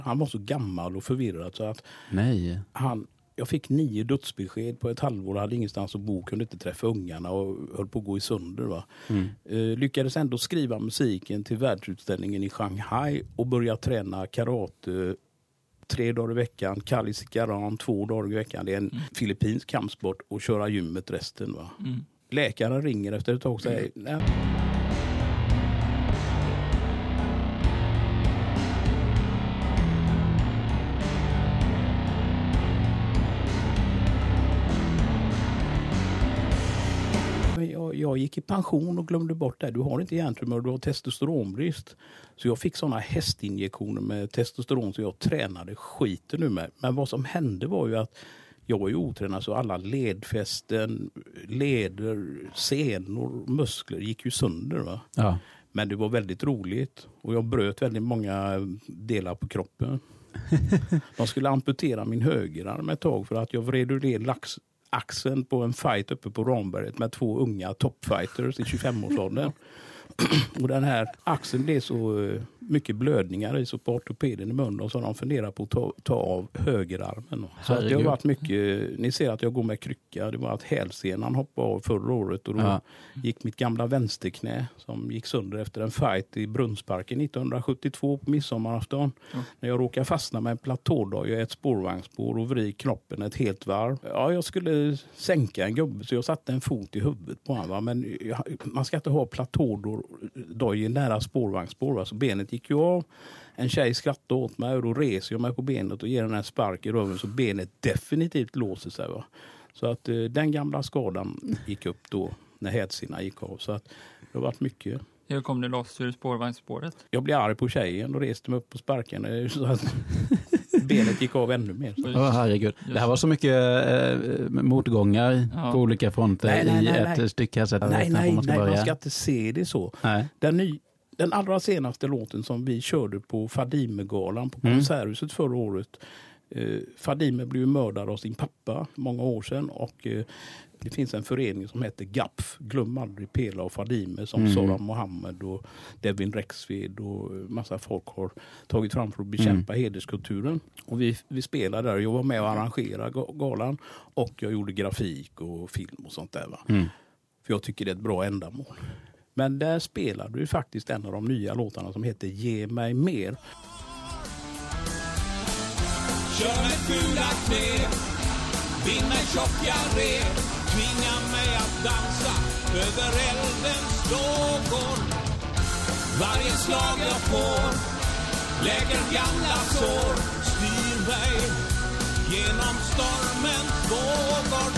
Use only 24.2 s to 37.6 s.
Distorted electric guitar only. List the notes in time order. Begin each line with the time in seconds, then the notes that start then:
Already playing: C2 G2 C3
24.89 E2 B2 E3
25.50 B1 F#2 B2
26.11 G2 D3 G3
26.73 B1 F#2 B2
27.65 F2 C3 F3
28.26 B1 F#2 B2
28.87 C2 G2 C3
29.78 E2 B2 E3
30.39 B1 F#2 B2
31.01 G2 D3 G3
31.62 B1 F#2 B2
32.55 F2 C3 F3
33.16 B1 F#2 B2
33.77 C2 G2 C3
34.68 E2 B2 E3
35.00 D2 A2 D3
35.30 B1 F#2 B2
35.60 D2 A2 D3
35.91 F#2 C#3 F#3
36.21 C2 G2 C3
36.53 B1 F#2 B2
37.44 F2 C3 F3